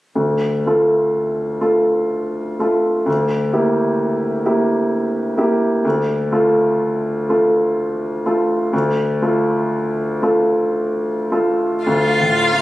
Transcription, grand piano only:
0.15 D2
0.66 A3 F4 A4
1.61 A3 F4 A4
2.59 A3 F4 A4
3.06 D2
3.53 A#3 E4 G4
4.45 A#3 E4 G4
5.38 A#3 E4 G4
5.85 D2
6.32 A3 F4 A4
7.29 A3 F4 A4
8.26 A3 F4 A4
8.73 D2
9.22 A3 F4 A4
10.22 A3 F4 A4
11.31 A3 F4 A4
11.86 D2
12.20 A2
12.52 A3

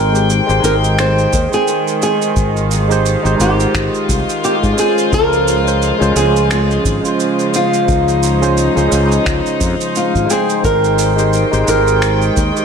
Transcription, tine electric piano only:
0.12 G#3 D#4 G4 C5
0.47 G#3 D#4 G4 C5
0.60 G#3 D#4
0.65 G4 C5
1.49 G#3 D#4
1.54 C5 G5
2.88 G#3 D#4 G4 C5
3.23 G#3 D#4 G4 C5
3.35 G#3 D#4
3.40 G4 C5
4.73 G#3 C#4
4.78 F4 C5
5.64 G#3 C#4 F4 C5
5.98 G#3 C#4 F4 C5
6.12 G#3 C#4
6.17 F4 C5
7.01 G#3 C#4
7.05 F4 C5
8.40 G#3 C#4 F4 C5
8.75 G#3 C#4 F4 C5
8.88 G#3 C#4
8.93 F4 C5
10.25 G#3 D#4
10.30 C5 G5
11.16 G#3 D#4 G4 C5
11.50 G#3 D#4 G4 C5
11.64 G#3 D#4
11.68 G4 C5
12.52 G#3 D#4
12.57 G4 C5

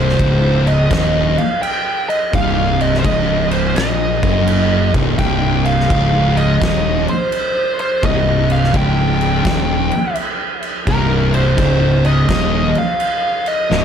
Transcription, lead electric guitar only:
Already playing: C5
0.68 D#5
1.38 F5
1.62 G5
2.09 D#5
2.35 F5
2.81 D#5
3.00 C5
3.05 D#5
3.52 C5
3.77 D#5
5.19 G5
5.66 F5
6.37 D#5
7.09 C5
7.80 C5
8.05 D#5
8.52 F5
8.77 G5
10.89 A#4
11.35 C5
12.06 D#5
12.78 F5
13.48 D#5

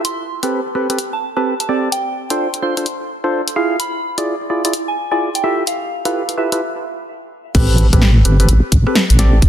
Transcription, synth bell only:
0.05 C6
1.13 A5
1.36 A5
1.60 A5
1.92 G5
2.30 G5
2.62 C6
3.80 B5
4.88 G#5
5.12 G#5
5.35 G5
5.67 F5
6.05 F5
6.38 E5

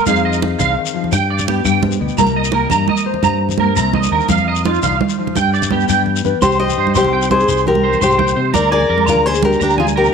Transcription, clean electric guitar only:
0.07 F5
0.25 D#5
0.59 F5
1.13 G5
1.30 D5
1.48 G4
1.65 G5
2.18 A#5
2.36 D#5
2.53 A#4
2.71 A#5
2.89 D#5
3.24 A#5
3.60 A#4
3.76 A#5
3.95 D#5
4.12 A#4
4.30 F5
4.48 D#5
4.66 F4
4.83 F5
5.37 G5
5.54 D5
5.72 G4
5.89 G5
6.42 C6
6.60 muted clean electric guitar stroke
6.78 C5
6.95 C6
7.13 G5
7.49 C6
7.83 C5
8.01 C6
8.18 G5
8.36 C5
8.54 A#5
8.71 G#5
8.89 A#4
9.07 A#5
9.60 A#5
9.78 G#5
9.96 A#4

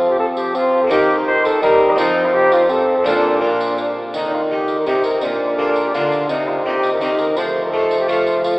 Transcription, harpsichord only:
Already playing: F3 A3 C4 F4
0.87 A#3 D#4 G4
0.91 D#3
1.63 G3
1.96 F3 C4 F4
3.04 A#2 D4 F4
3.41 D4 F4
4.16 D#3
4.52 D#4
4.87 C3 D#4
5.23 A#2
5.59 A#3 D4 F4
5.95 D3 A#3 D4 F4
6.29 C3
6.66 C4 D#4
7.01 D#3 C4 D#4
7.38 F3
7.73 A3 F4
8.08 A3 F4

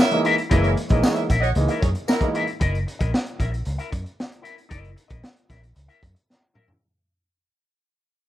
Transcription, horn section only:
Already playing: A#4 C#5
0.00 E4 E5
0.62 E4 A#4 C#5 E5
0.88 E4 A#4 C#5 E5
1.02 C#4 G#4 A#4 C#5
1.13 E4 A#4 C#5 E5
1.40 F#4 C#5 D#5 F#5
1.79 C#4 G#4 A#4 C#5
2.07 A#3 E4 A#4

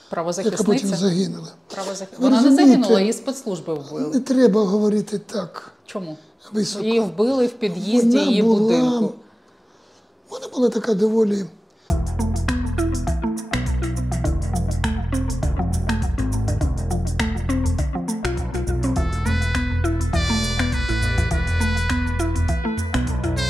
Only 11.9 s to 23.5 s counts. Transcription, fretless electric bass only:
11.90 E1
13.54 B1
14.25 E1
15.43 E1
16.18 G#1
16.61 E1
18.24 B1
18.54 B1
18.67 B1
18.96 E1
20.14 E1
20.89 A1
21.31 E1
22.94 B1

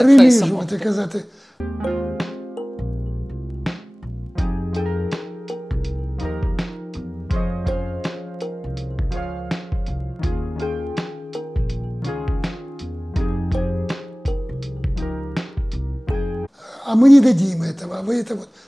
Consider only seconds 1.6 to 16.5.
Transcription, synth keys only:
Already playing: G#3 C4 G4
1.80 G#3 C4
1.87 F4
4.35 F3 D#4
4.40 G4 G#4
4.73 F3 D#4
4.77 A4 G5
4.86 A#4
6.18 F3 D#4
6.23 G4 A#4
7.30 F3 F4 G#4 C5
7.35 C#5 D#5
7.64 F3 F4 G#4
7.68 C#4 C5 F5
9.11 F3 F4 G#4 C5
9.16 C#5 F5
10.19 D#3 C#4
10.23 F4 G#4
10.56 D#3 C#4
10.60 F4 G5
12.02 D#3 C#4
12.06 F4 G#4
13.14 F3 D#4
13.18 G4 G#4
13.51 F3 D#4
13.55 G4 G#4
14.96 F3 D#4
15.00 G4 A#4
16.07 F3 D#4
16.12 G#4 G5
16.43 F3

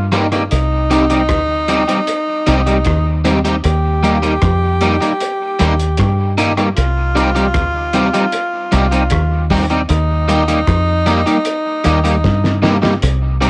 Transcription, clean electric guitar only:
0.12 G3 A#3 D#4 G4
0.32 G3 A#3 D#4 G4
0.90 G3 C4 D#4 G4
1.10 G3 C4 D#4 G4
1.68 G3 C4 D#4 G4
1.88 G3 C4 D#4 G4
2.47 G3 C4 D#4 G4
2.66 G3 C4 D#4 G4
3.24 G3 C4 D#4 G4
3.45 G3 C4 D#4 G4
4.03 G3 A#3 D#4 G4
4.22 G3 A#3 D#4 G4
4.81 G3 A#3 D#4 G4
5.01 G3 A#3 D#4 G4
5.59 G3 A#3 D#4 G4
6.38 G3 A#3 D#4 G4
6.57 G3 A#3 D#4 G4
7.15 G3 C4 D#4 G4
7.35 G3 C4 D#4 G4
7.94 G3 C4 D#4 G4
8.13 G3 C4 D#4 G4
8.72 G3 C4 D#4 G4
8.91 G3 C4 D#4 G4
9.50 G3 C4 D#4 G4
9.70 G3 C4 D#4 G4
10.28 G3 A#3 D#4 G4
10.48 G3 A#3 D#4 G4
11.06 G3 A#3 D#4 G4
11.26 G3 A#3 D#4 G4
11.84 G3 A#3 D#4 G4
12.04 G3 A#3 D#4 G4
12.62 G3 A#3 D#4 G4
12.82 G3 A#3 D#4 G4
13.41 G3 C4 D#4 G4

